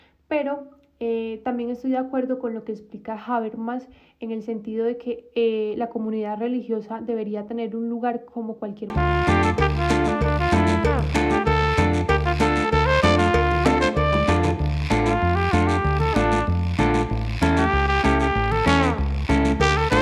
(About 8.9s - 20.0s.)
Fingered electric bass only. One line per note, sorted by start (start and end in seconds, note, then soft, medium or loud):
8.96 9.21 D2 medium
9.27 9.52 F2 medium
9.59 10.09 D2 loud
10.21 10.46 D2 medium
10.52 10.77 F2 medium
10.83 11.34 D2 loud
11.47 11.72 D2 loud
11.77 12.03 F2 medium
12.09 12.59 D2 loud
12.73 12.97 D2 loud
13.03 13.28 F2 medium
13.34 13.84 D2 loud
13.96 14.22 D2 loud
14.28 14.53 F2 medium
14.60 14.85 D2 loud
14.91 15.16 A1 medium
15.22 15.47 F2 medium
15.53 15.78 F2 medium
15.84 16.10 D2 loud
16.16 16.41 A1 loud
16.48 16.73 F2 medium
16.79 17.04 A#1 loud
17.11 17.36 A1 loud
17.41 17.67 E2 loud
17.73 17.98 C#2 medium
18.04 18.29 C#2 medium
18.35 18.60 A1 loud
18.66 18.92 E2 loud
18.98 19.23 C#2 medium
19.29 19.54 C#2 medium
19.59 19.85 D2 loud
19.92 20.02 A1 medium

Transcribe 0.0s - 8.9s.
Pero eh, también estoy de acuerdo con lo que explica Habermas en el sentido de que eh, la comunidad religiosa debería tener un lugar como cualquier